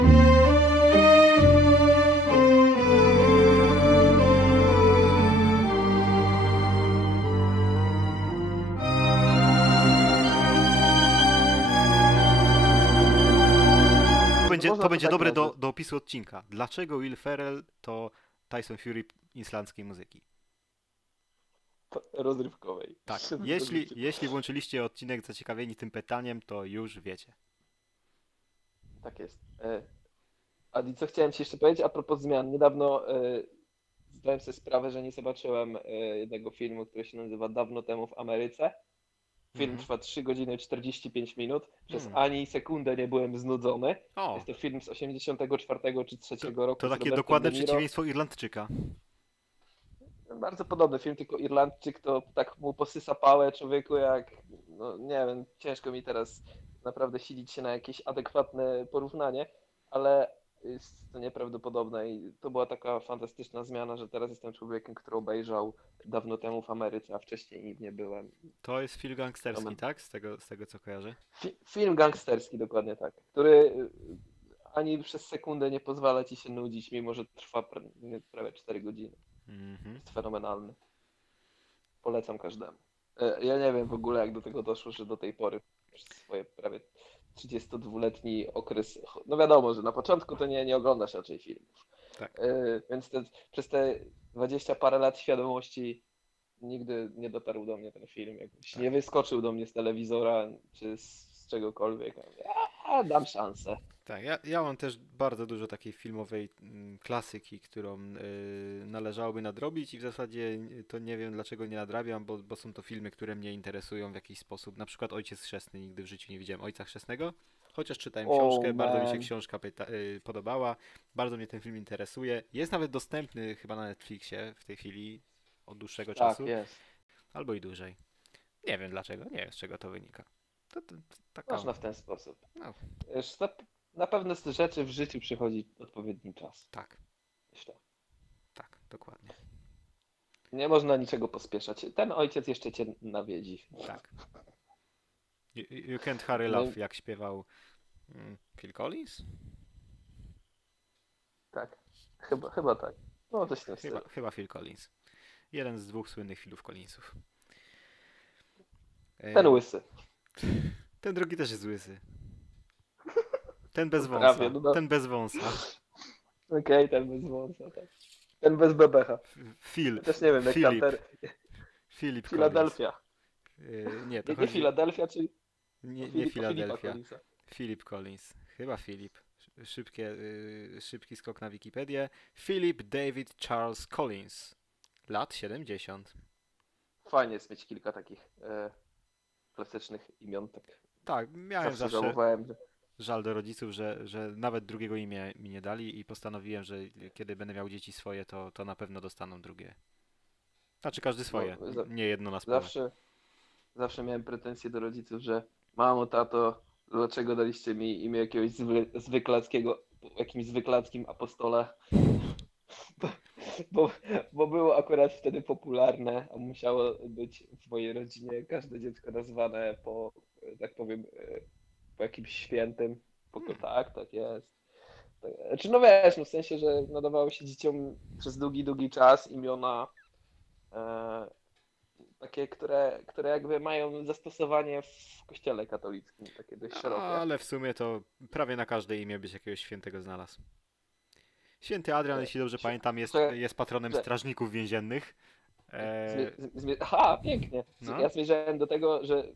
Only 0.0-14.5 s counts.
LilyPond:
<<
  \new Staff \with { instrumentName = "Violin section" } { \time 6/8 \key c \minor \tempo 4. = 42 r4 ees'''8 r4 d'''8 | d'''4. d'''4. | c'''4. b''4. | ees'''8 f'''4 g'''4. |
aes'''8 g'''4 g'''4 aes'''8 | }
  \new Staff \with { instrumentName = "Violin section" } { \time 6/8 \key c \minor c''8 d''8 ees''8 d''4 c''8 | b'8 c''8 d''8 c''8 b'8 a'8 | g'4. r4. | ees''8 f''4 g''4. |
aes''8 g''4 g''4 aes''8 | }
  \new Staff \with { instrumentName = "Viola section" } { \time 6/8 \key c \minor << { r4 g'8 r4 aes'8 | a'4. a'4. | g'4. d8 ees8 f8 | ees'2. |
f'2. | } \\ { r4 g8 r4 d8 | d4. d4. | ees4. r4. | c'4. ees'8 ees'8 d'8~ |
d'4. d'4. | } >> }
  \new Staff \with { instrumentName = "Cello section" } { \time 6/8 \key c \minor c'8 d'8 ees'8 d'4 c'8 | b8 c'8 d'8 c'8 b8 a8 | g4. r4. | c2. |
b,2. | }
  \new Staff \with { instrumentName = "Double bass section" } { \clef bass \time 6/8 \key c \minor ees,4. f,,4. | fis,,2. | g,,4. g,,4. | c,2. |
b,,2. | }
>>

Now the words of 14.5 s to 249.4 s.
będzie, to będzie tak dobre do, do opisu odcinka. Dlaczego Will Ferrell to Tyson Fury islandzkiej muzyki? Rozrywkowej. Tak. Jeśli, jeśli włączyliście odcinek zaciekawieni tym pytaniem, to już wiecie. Tak jest. E, Adi, co chciałem Ci jeszcze powiedzieć a propos zmian. Niedawno e, zdałem sobie sprawę, że nie zobaczyłem e, jednego filmu, który się nazywa Dawno temu w Ameryce. Film Mhm. trwa 3 godziny 45 minut. Przez Hmm. ani sekundę nie byłem znudzony. O, Jest to film z 84 czy 3 roku. to takie dokładne przeciwieństwo Irlandczyka. Bardzo podobny film, tylko Irlandczyk to tak mu posysa pałę człowieku jak, no nie wiem, ciężko mi teraz naprawdę silić się na jakieś adekwatne porównanie, ale jest to nieprawdopodobne i to była taka fantastyczna zmiana, że teraz jestem człowiekiem, który obejrzał dawno temu w Ameryce, a wcześniej nim nie byłem. To jest film gangsterski, tak? Z tego, z tego co kojarzę. Fi- film gangsterski, dokładnie tak, który y, ani przez sekundę nie pozwala ci się nudzić, mimo że trwa prawie 4 godziny. Mhm. jest fenomenalny. Polecam każdemu. E, Ja nie wiem w ogóle, jak do tego doszło, że do tej pory przez swoje prawie 32-letni okres, no wiadomo, że na początku to nie, nie oglądasz raczej filmów. Tak. E, Więc te, przez te 20 parę lat świadomości nigdy nie dotarł do mnie ten film. Jakoś Tak. nie wyskoczył do mnie z telewizora czy z, z czegokolwiek. A, dam szansę. Tak, ja, ja mam też bardzo dużo takiej filmowej mm, klasyki, którą y, należałoby nadrobić i w zasadzie to nie wiem dlaczego nie nadrabiam, bo, bo są to filmy, które mnie interesują w jakiś sposób. Na przykład Ojciec Chrzestny, nigdy w życiu nie widziałem Ojca Chrzestnego, chociaż czytałem Oh, książkę, bardzo mi się książka pyta, y, podobała, bardzo mnie ten film interesuje. Jest nawet dostępny chyba na Netflixie w tej chwili od dłuższego Tak, czasu, jest. albo i dłużej. Nie wiem dlaczego, nie wiem z czego to wynika. To, to, to taka... Można w ten sposób. No. Na, pewne z rzeczy w życiu przychodzi odpowiedni czas. Tak, Myślę. tak, dokładnie. Nie można niczego pospieszać. Ten ojciec jeszcze cię nawiedzi. Tak. You, you can't hurry No love, jak śpiewał mm, Phil Collins? Tak. Chyba, chyba tak. No coś stylu. Chyba, chyba Phil Collins. Jeden z dwóch słynnych Philów Collinsów. Ten łysy. Ten drugi też jest łysy. Ten bez Prawie, wąsa. no do- Ten bez wąsa. Okej, ten bez wąsa, tak. Ten bez bebecha. Phil. Też nie wiem, jak Filip. tam ten... Philip Filadelfia. E, nie, to Nie, nie chodzi... Filadelfia, czy... Nie, nie Filadelfia. Philip Collins. Chyba Philip. Szy- Szybkie, y, szybki skok na Wikipedię. Philip David Charles Collins. Lat 70. Fajnie jest mieć kilka takich e, klasycznych imion. Tak. Tak, miałem Zawsze zawsze żałowałem, że... żal do rodziców, że, że nawet drugiego imię mi nie dali i postanowiłem, że kiedy będę miał dzieci swoje, to, to na pewno dostaną drugie. Znaczy każdy swoje, No, nie jedno na sprawę. Zawsze, zawsze miałem pretensje do rodziców, że mamo, tato, dlaczego daliście mi imię jakiegoś zwy, zwyklackiego, jakimś zwyklackim apostole? Bo, bo, było akurat wtedy popularne, a musiało być w mojej rodzinie każde dziecko nazwane po, tak powiem, e, po jakimś świętym. Po, Hmm. Tak, tak jest. Tak, Znaczy, no wiesz, no w sensie, że nadawało się dzieciom przez długi, długi czas imiona e, takie, które, które jakby mają zastosowanie w kościele katolickim, takie dość szerokie. Ale w sumie to prawie na każde imię byś jakiegoś świętego znalazł. Święty Adrian, jeśli dobrze pamiętam, jest, jest patronem strażników więziennych. E, Aha, pięknie. No. Ja zmierzałem do tego, że